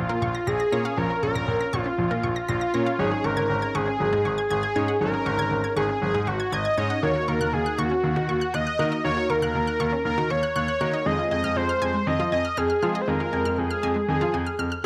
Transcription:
Already playing: F4
0.09 A#2 A#4
0.22 A#1 C#6
0.35 A#6
0.47 A#1 G#4 A#6
0.60 A#6
0.72 A#2 C#4 F4 A#4 C#5 A#6
0.85 F5
0.97 A#1 F3 C#4 F4 A#4 C#5
1.10 A#4
1.23 A#1 A#4 C#6
1.35 A#1 A#6
1.48 A#1
1.61 A#6
1.73 A#1 F4 C#6
1.86 C#4
1.98 A#1 F3
2.11 A#2 A#4
2.23 A#1 C#6
2.36 A#6
2.48 A#1 F4 A#6
2.61 A#6
2.74 A#2 C#4 F4 A#4 C#5 A#6
2.86 F5
2.99 G#1 F#3 C#4 D#4 G#4 C#5
3.12 G#4
3.24 G#1 A#4 C#6
3.37 G#1 G#6
3.50 G#1
3.62 G#6
3.75 G#1 G#4 C#6
3.87 C#4
4.00 G#1 F#3
4.13 G#2 G#4
4.25 G#1 C#6
4.38 G#6
4.50 G#1 G#4 G#6
4.63 G#6
4.76 G#2 C#4 D#4 G#4 C#5 G#6
4.88 F#5
5.01 G#1 F#3 C#4 D#4 G#4 A#4 C#5
5.14 G#4
5.26 G#1 C#6
5.39 G#1 G#6
5.51 G#1
5.64 G#6
5.76 G#1 G#4 C#6
5.89 C#4
6.02 G#1 F#3 G#4
6.14 G#2 G#4
6.27 G#1 F#4 C#6
6.40 G#6
6.52 G#1 D#5 G#6
6.65 G#6
6.77 G#2 C#4 D#4 G#4 C#5 G#6
6.90 F#5
7.03 D#2 D#3 A#3 D#4 F#4 A#4 C#5
7.15 F#4
7.28 D#2 A#4 C#6
7.41 D#2 F#6
7.53 D#2 G#4
7.66 F#6
7.78 D#2 F#4 C#6
7.91 C#4
8.04 D#2 D#3
8.16 D#3 F#4
8.29 D#2 C#6
8.41 F#6
8.54 D#2 D#5 F#6
8.67 F#6
8.79 D#3 A#3 D#4 F#4 A#4 F#6
8.92 D#5
9.04 D#2 D#3 A#3 D#4 F#4 A#4 C#5
9.17 F#4
9.29 D#2 A#4 C#6
9.42 D#2 F#6
9.55 D#2
9.67 F#6
9.80 D#2 C#6
9.92 C#4
10.05 D#2 D#3 A#4
10.18 D#3 F#4
10.30 D#2 C#5 C#6
10.43 F#6
10.56 D#2 C#5 F#6
10.68 F#6
10.81 D#3 A#3 D#4 F#4 A#4 F#6
10.93 D#5
11.06 F2 D#3 G#3 C4 F4 G#4 D#5
11.19 F4
11.31 F2 D#5 G#5
11.44 F2 F6
11.56 F2 C5
11.69 F6
11.82 F2 G#5
11.94 G#3
12.07 F2 D#3 D#5
12.19 F3 F4
12.32 F2 D#5 G#5
12.45 F6
12.57 F2 G#4 F6
12.70 F6
12.82 F3 G#3 C4 F4 G#4 F6
12.95 D#5
13.01 C5
13.08 F2 D#3 G#3 C4 F4 G#4 A#4
13.20 F4
13.33 F2 G#5
13.45 F2 F6
13.51 A#4
13.58 F2 G#4
13.70 F6
13.83 F2 G#5
13.96 G#3
14.08 F2 D#3 G#4
14.21 F3 F4
14.34 F2 G#5
14.46 F6
14.59 F2 F6
14.72 F6

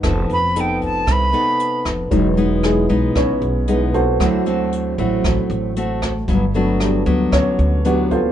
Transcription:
0.03 F1 F3 B3 D#4 A4, kick, cross-stick, closed hi-hat
0.30 F1 B4 B5, closed hi-hat
0.56 B3 D#4 A4 G5, closed hi-hat
0.81 A5, kick, closed hi-hat
1.07 C2 C3, kick, cross-stick, closed hi-hat
1.11 B5
1.33 B3 D#4 A4, closed hi-hat
1.60 closed hi-hat
1.85 F1, kick, cross-stick, closed hi-hat
2.11 E1 E3 F#3 G#3 B3 D#4, kick, closed hi-hat
2.37 G#3 B3 D#4, closed hi-hat
2.63 G#3 D#4 E4 G#4, cross-stick, closed hi-hat
2.89 B1 G#3 B3 D#4, kick, closed hi-hat
3.15 B1 B2 C#4 C#5, kick, cross-stick, closed hi-hat
3.42 B1, closed hi-hat
3.68 G#3 B3 D#4 E4 G#4 B4, closed hi-hat
3.94 C4 F#4 A4 C5, kick, closed hi-hat
4.20 D2 D3 F#3 A3 C4 E4 F#4, kick, cross-stick, closed hi-hat
4.46 A3 C4 F#4, closed hi-hat
4.72 closed hi-hat
4.98 A1 F#3 A3 C4 E4 F#4, kick, closed hi-hat
5.24 A1 A2, kick, cross-stick, closed hi-hat
5.50 A1, closed hi-hat
5.76 A3 C4 F#4, closed hi-hat
6.02 kick, cross-stick, closed hi-hat
6.28 G1 G2 F#3 B3 D4, kick, closed hi-hat
6.54 F#3 A3 B3 D4 F#4, closed hi-hat
6.80 G3 B3 D4 G4, cross-stick, closed hi-hat
7.06 D2 F#3 B3 D4, kick, closed hi-hat
7.32 D2 D3 C#4 C#5, kick, cross-stick, closed hi-hat
7.58 D2, closed hi-hat
7.85 F#3 B3 D4 F#4 G4 B4, closed hi-hat
8.11 C4 F4 A4 C5, kick, closed hi-hat

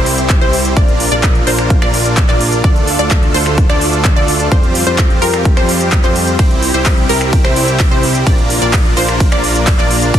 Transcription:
Already playing: C2 C3 G3 C4 E4 G4 C5
0.06 open hi-hat
0.18 closed hi-hat
0.30 kick, clap, closed hi-hat
0.41 C2 G3 C4 E4 G4 C5, closed hi-hat
0.53 open hi-hat
0.65 closed hi-hat
0.77 A#1 A#3 D4 F4 A#4 D5, kick, closed hi-hat
0.88 closed hi-hat
1.00 open hi-hat
1.12 A#1 A#3 D4 F4 A#4 D5, closed hi-hat
1.23 kick, clap, closed hi-hat
1.35 closed hi-hat
1.47 A#1 A#3 D4 F4 A#4 C5, open hi-hat
1.59 finger snap, closed hi-hat
1.70 kick, closed hi-hat
1.82 A#1 A#3 D4 F4 A#4 D5, finger snap, closed hi-hat
1.94 open hi-hat
2.06 closed hi-hat
2.17 kick, clap, closed hi-hat
2.29 A#1 A#3 D4 F4 A#4 D5, clap, closed hi-hat
2.41 open hi-hat
2.52 closed hi-hat
2.64 D2 D3 A3 F4 A4 D5, kick, closed hi-hat
2.76 closed hi-hat
2.88 open hi-hat
2.99 D2 A3 D4 F4 A4 D5, closed hi-hat
3.11 kick, clap, closed hi-hat
3.23 closed hi-hat
3.34 D2 A3 D4 F4 A4 C5, open hi-hat
3.46 finger snap, closed hi-hat
3.58 kick, closed hi-hat
3.69 D2 A3 D4 F4 A4 D5, finger snap, closed hi-hat
3.81 open hi-hat
3.93 closed hi-hat
4.05 kick, clap, closed hi-hat
4.16 D2 A3 D4 F4 A4 D5, closed hi-hat
4.28 open hi-hat
4.40 closed hi-hat
4.52 F2 G3 C4 F4 G4 C5, kick, closed hi-hat
4.63 closed hi-hat
4.75 open hi-hat
4.87 F2 G3 C4 F4 G4 C5, closed hi-hat
4.98 kick, clap, closed hi-hat
5.10 closed hi-hat
5.22 F2 G3 C4 F4 G4 A#4, open hi-hat
5.34 finger snap, closed hi-hat
5.45 kick, closed hi-hat
5.57 F2 G3 C4 F4 G4 C5, finger snap, closed hi-hat
5.69 open hi-hat
5.81 closed hi-hat
5.92 kick, clap, closed hi-hat
6.04 F2 G3 C4 F4 G4 C5, clap, closed hi-hat
6.16 open hi-hat
6.27 closed hi-hat
6.39 C2 C3 E4 G4 C5, kick, closed hi-hat, ride
6.51 closed hi-hat
6.62 open hi-hat
6.74 C2 G3 C4 E4 G4 C5, closed hi-hat
6.86 kick, clap, closed hi-hat, ride
6.98 closed hi-hat
7.09 C2 G3 C4 E4 G4 A#4, open hi-hat
7.21 finger snap, closed hi-hat
7.33 kick, closed hi-hat, ride
7.44 C2 G3 C4 E4 G4 C5, finger snap, closed hi-hat
7.56 open hi-hat
7.68 closed hi-hat
7.80 kick, clap, closed hi-hat, ride
7.91 C2 G3 C4 E4 G4 C5, closed hi-hat
8.03 open hi-hat
8.15 closed hi-hat
8.27 A#1 A#3 D4 F4 A#4 D5, kick, closed hi-hat, ride
8.38 closed hi-hat
8.50 open hi-hat
8.62 A#1 A#3 D4 F4 A#4 D5, closed hi-hat
8.73 kick, clap, closed hi-hat, ride
8.85 closed hi-hat
8.97 A#1 A#3 D4 F4 A#4 C5, open hi-hat
9.09 finger snap, closed hi-hat
9.20 kick, closed hi-hat, ride
9.32 A#1 A#3 D4 F4 A#4 D5, finger snap, closed hi-hat
9.44 open hi-hat
9.55 closed hi-hat
9.67 kick, clap, closed hi-hat, ride
9.79 A#1 A#3 D4 F4 A#4 D5, clap, closed hi-hat
9.91 open hi-hat
10.02 closed hi-hat
10.14 D2 D3 A3 D4 A4 D5, kick, closed hi-hat, ride

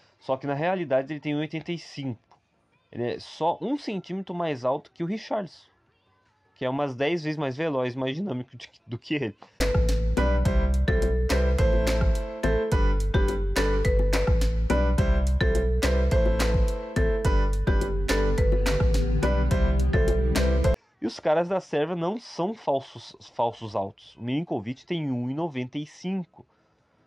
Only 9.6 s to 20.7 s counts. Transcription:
Already playing: G1, impact
9.60 B4, snare, clap, closed hi-hat, high bongo
9.75 A1, kick, cross-stick
9.89 snare, closed hi-hat
10.17 B1 G3 D4 B4 D5, closed hi-hat, high bongo, low bongo
10.45 C2 G3 E4 C5, kick, closed hi-hat
10.74 closed hi-hat
10.88 B1 G3 E4 A4 C5, kick, high bongo
11.02 closed hi-hat, high bongo
11.30 C2 G3 E4 B4 C5, snare, clap, closed hi-hat
11.58 A1 A3 E4 C5, kick, closed hi-hat
11.73 high bongo
11.87 C5, snare, clap, closed hi-hat, high bongo
12.01 kick, cross-stick
12.15 closed hi-hat
12.43 A1 A3 E4 A4 C5, closed hi-hat, high bongo, low bongo
12.72 G1 G3 D4 B4, kick, closed hi-hat
13.00 closed hi-hat
13.14 F#1 G3 D4 G4 B4, kick, high bongo
13.28 closed hi-hat, high bongo
13.56 G1 G3 D4 A4 B4, snare, clap, closed hi-hat
13.85 G1 B4, kick, closed hi-hat
13.99 high bongo
14.13 B4, snare, clap, closed hi-hat, high bongo
14.27 A1, kick, cross-stick
14.41 snare, closed hi-hat
14.70 B1 G3 D4 B4 D5, closed hi-hat, high bongo, low bongo
14.98 C2 G3 E4 C5, kick, closed hi-hat
15.27 closed hi-hat
15.40 B1 G3 E4 A4 C5, kick, high bongo
15.55 closed hi-hat, high bongo
15.83 C2 G3 E4 B4 C5, snare, clap, closed hi-hat
16.11 A1 A3 E4 C5, kick, closed hi-hat
16.26 high bongo
16.40 B4, snare, clap, closed hi-hat, high bongo
16.54 kick
16.68 closed hi-hat
16.96 A1 A3 E4 A4 C5, kick, closed hi-hat, high bongo, low bongo
17.25 G1 D3 G3 B3 D4 G4 B4, kick, closed hi-hat
17.53 closed hi-hat
17.67 F#1 G3 D4 G4 B4, kick, high bongo
17.81 closed hi-hat, high bongo
18.09 G1 G3 D4 A4 B4, snare, clap, closed hi-hat
18.38 G1 B4, kick, closed hi-hat
18.52 high bongo
18.66 B4, snare, clap, closed hi-hat, high bongo
18.80 A1, kick, cross-stick
18.94 snare, closed hi-hat
19.22 B1 G3 D4 B4 D5, closed hi-hat, high bongo, low bongo
19.51 C2 G3 C4 E4 C5, kick, closed hi-hat
19.80 closed hi-hat
19.93 B1 G3 E4 A4 C5, kick, high bongo
20.08 closed hi-hat, high bongo
20.35 C2 G3 E4 B4 C5, snare, clap, closed hi-hat
20.64 A1 A3 E4 C5, kick, closed hi-hat

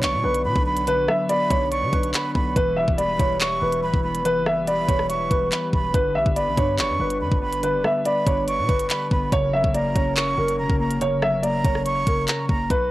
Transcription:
Already playing: D3 F#3 B3 D4 B4 C#5, impact
0.03 A#1 D5 C#6, clap, closed hi-hat
0.13 B2
0.24 B1 D3 B4
0.34 closed hi-hat
0.45 B2 B5
0.56 B1, kick
0.66 B3 B5
0.77 closed hi-hat
0.87 D3 B4, closed hi-hat
0.98 A#1
1.08 F#3 E5, cross-stick
1.29 B3 D5 B5, closed hi-hat
1.50 B1 D4 C#5, kick, closed hi-hat
1.72 D5 C#6, closed hi-hat
1.82 D3
1.92 B1 D3 B4, kick, closed hi-hat
2.03 closed hi-hat
2.14 B5, clap, closed hi-hat
2.35 B1 B3 B5, kick
2.56 E1 E3 G3 E4 B4, kick, closed hi-hat
2.76 G3 E5
2.88 E1, kick
2.98 B3 D5 B5, closed hi-hat
3.19 E1 E4 C#5, kick, closed hi-hat
3.40 E5 C#6, clap, closed hi-hat
3.62 E1 E3 B4
3.72 closed hi-hat
3.83 D1 B5
3.94 E1, kick
4.04 B3 B5
4.15 closed hi-hat
4.25 E3 B4, closed hi-hat
4.36 F#1
4.46 G3 E5, cross-stick
4.62 E1
4.67 B3 D5 B5, closed hi-hat
4.88 E1 E4 C#5, kick, closed hi-hat
4.99 cross-stick
5.09 E5 C#6, closed hi-hat
5.30 E1 E3 B4, kick, closed hi-hat
5.52 B5, clap, closed hi-hat
5.73 E1 B3 B5, kick
5.94 G1 D3 D4 B4, kick, closed hi-hat
6.15 A#1 G3 E5
6.26 G1, kick
6.36 B3 D5 B5, closed hi-hat
6.47 A#1
6.57 G2 D4 C#5, kick, closed hi-hat
6.79 F#1 D5 C#6, clap, closed hi-hat
6.89 G2
7.00 G1 D3 B4
7.10 closed hi-hat
7.21 G2 B5
7.32 G1, kick
7.42 B3 B5
7.53 closed hi-hat
7.63 D3 B4, closed hi-hat
7.74 F#1
7.84 G3 E5, cross-stick
8.05 B3 D5 B5, closed hi-hat
8.26 G1 D4 C#5, kick, closed hi-hat
8.48 D5 C#6, closed hi-hat
8.58 B2
8.68 G1 D3 B4, kick, closed hi-hat
8.79 closed hi-hat
8.90 B5, clap, closed hi-hat
9.11 G1 B3 B5, kick
9.32 F#1 C#3 F#3 A#3 C#4 A#4 C#5, kick, closed hi-hat
9.53 F#3 E5
9.64 F#1, kick
9.74 A#3 D5 A#5, closed hi-hat
9.95 F#1 C#4 C#5, kick, closed hi-hat
10.17 C#5 C#6, clap, closed hi-hat
10.38 F#1 C#3 A#4
10.48 closed hi-hat
10.59 E1 A#5
10.70 F#1, kick
10.80 A#3 A#5
10.91 closed hi-hat
11.01 C#3 C#5, closed hi-hat
11.12 G1
11.22 F#3 E5, cross-stick
11.38 F#1
11.43 A#3 D5 A#5, closed hi-hat
11.64 F#1 C#4 C#5, kick, closed hi-hat
11.75 cross-stick
11.85 C#5 C#6, closed hi-hat
12.07 F#1 C#3 A#4, kick, closed hi-hat
12.28 A#5, clap, closed hi-hat
12.49 F#1 A#3 A#5, kick
12.70 B1 B4, kick, closed hi-hat

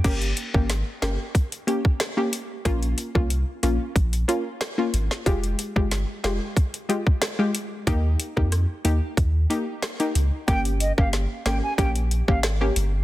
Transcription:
0.04 G1 A#3 C#4 G4, kick, closed hi-hat, crash
0.22 closed hi-hat
0.37 closed hi-hat
0.54 G#1 A#3 C#4 G4, kick
0.70 snare, closed hi-hat
1.02 G1 A#3 C#4 G4, cross-stick, snare, closed hi-hat
1.35 kick, closed hi-hat
1.52 closed hi-hat
1.67 A#3 C#4 G4, closed hi-hat
1.85 kick
2.00 cross-stick, snare, closed hi-hat
2.17 A#3 C#4 G4
2.33 closed hi-hat
2.65 A#1 A#3 C#4 F4, kick, closed hi-hat
2.83 closed hi-hat
2.98 closed hi-hat
3.15 C2 A#3 C#4 F4, kick
3.30 closed hi-hat
3.63 A#1 A#3 C#4 F4, closed hi-hat
3.96 A#1, kick, closed hi-hat
4.13 closed hi-hat
4.28 A#3 C#4 F4, closed hi-hat
4.61 cross-stick, snare, closed hi-hat
4.78 A#3 C#4 F4
4.94 G#1, closed hi-hat
5.11 snare
5.26 F1 G#3 F4 G4, kick, closed hi-hat
5.44 closed hi-hat
5.59 closed hi-hat
5.76 G1 G#3 F4 G4, kick
5.91 snare, closed hi-hat
6.24 F1 G#3 F4 G4, cross-stick, snare, closed hi-hat
6.57 kick, closed hi-hat
6.74 closed hi-hat
6.89 G#3 F4 G4, closed hi-hat
7.07 kick
7.22 cross-stick, snare, closed hi-hat
7.39 G#3 F4 G4
7.55 closed hi-hat
7.87 D#2 A#3 D#4 G4, kick, closed hi-hat
8.20 closed hi-hat
8.37 F2 A#3 D#4 G4, kick
8.52 cross-stick, closed hi-hat
8.85 D#2 A#3 D#4 G4, closed hi-hat
9.17 D#2, kick, closed hi-hat
9.50 A#3 D#4 G4, closed hi-hat
9.82 cross-stick, snare, closed hi-hat
10.00 A#3 D#4 G4, closed hi-hat
10.15 C#2, closed hi-hat
10.48 G1 A#3 C#4 G4 G5, kick, closed hi-hat
10.65 closed hi-hat
10.80 D#5, closed hi-hat
10.98 G1 A#3 C#4 G4 F5, kick
11.13 snare, closed hi-hat
11.46 G#1 A#3 C#4 G4 G5, cross-stick, snare, closed hi-hat
11.63 G#5
11.78 A#1 A#3 C#4 G4 G5, kick, closed hi-hat
11.96 closed hi-hat
12.11 closed hi-hat
12.28 G#1 A#3 C#4 G4 F5, kick
12.43 cross-stick, snare, closed hi-hat
12.61 A#3 C#4 G4
12.76 G1, closed hi-hat

